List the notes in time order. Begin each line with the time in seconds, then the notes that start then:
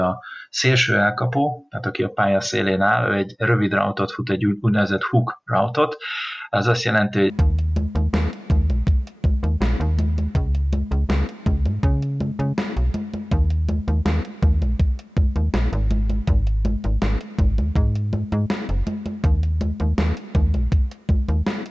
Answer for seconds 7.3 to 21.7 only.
7.39 D#2, kick, closed hi-hat, high conga
7.59 closed hi-hat
7.76 closed hi-hat, high conga
7.95 D#2, closed hi-hat, high conga
8.13 D#2, snare, closed hi-hat, high conga
8.33 closed hi-hat
8.50 D#2, kick, closed hi-hat, high conga
8.69 A#1, closed hi-hat, high conga
8.87 kick, closed hi-hat, high conga
9.07 closed hi-hat
9.24 kick, closed hi-hat, high conga
9.43 D#2, closed hi-hat, high conga
9.61 A#1, snare, closed hi-hat, high conga
9.80 D#2, closed hi-hat
9.99 closed hi-hat, high conga
10.18 closed hi-hat, high conga
10.35 C#2, kick, closed hi-hat, high conga
10.55 closed hi-hat
10.73 closed hi-hat, high conga
10.91 C#2, closed hi-hat, high conga
11.09 C#2, snare, closed hi-hat, high conga
11.29 closed hi-hat
11.46 C#2, kick, closed hi-hat, high conga
11.65 G#2, closed hi-hat, high conga
11.83 C#3, kick, closed hi-hat, high conga
12.02 closed hi-hat
12.20 closed hi-hat, high conga
12.39 C#3, closed hi-hat, high conga
12.58 snare, closed hi-hat, high conga
12.76 B1, closed hi-hat
12.94 closed hi-hat, high conga
13.14 closed hi-hat, high conga
13.31 D#2, kick, closed hi-hat, high conga
13.50 closed hi-hat
13.69 closed hi-hat, high conga
13.88 D#2, closed hi-hat, high conga
14.05 D#2, snare, closed hi-hat, high conga
14.25 closed hi-hat
14.42 D#2, kick, closed hi-hat, high conga
14.62 A#1, closed hi-hat, high conga
14.80 kick, closed hi-hat, high conga
14.99 closed hi-hat
15.17 kick, closed hi-hat, high conga
15.36 D#2, closed hi-hat, high conga
15.54 A#1, snare, closed hi-hat, high conga
15.72 G#1, closed hi-hat
15.91 closed hi-hat, high conga
16.10 closed hi-hat, high conga
16.27 G#1, kick, closed hi-hat, high conga
16.47 closed hi-hat
16.65 closed hi-hat, high conga
16.84 G#1, closed hi-hat, high conga
17.02 G#1, snare, closed hi-hat, high conga
17.21 closed hi-hat
17.38 G#1, kick, closed hi-hat, high conga
17.58 D#2, closed hi-hat, high conga
17.75 G#2, kick, closed hi-hat, high conga
17.95 closed hi-hat
18.13 closed hi-hat, high conga
18.32 G#2, closed hi-hat, high conga
18.50 snare, closed hi-hat, high conga
18.69 F#1, closed hi-hat
18.87 closed hi-hat, high conga
19.06 closed hi-hat, high conga
19.24 D#2, kick, closed hi-hat, high conga
19.43 closed hi-hat
19.61 closed hi-hat, high conga
19.80 D#2, closed hi-hat, high conga
19.98 D#2, snare, closed hi-hat, high conga
20.17 closed hi-hat
20.35 D#2, kick, closed hi-hat, high conga
20.54 A#1, closed hi-hat, high conga
20.72 kick, closed hi-hat, high conga
20.91 closed hi-hat
21.09 kick, closed hi-hat, high conga
21.28 D#2, closed hi-hat, high conga
21.46 snare, closed hi-hat, high conga
21.66 closed hi-hat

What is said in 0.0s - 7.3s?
a szélső elkapó, tehát aki a pálya szélén áll, ő egy rövid routot fut, egy úgynevezett hook routot. Ez azt jelenti, hogy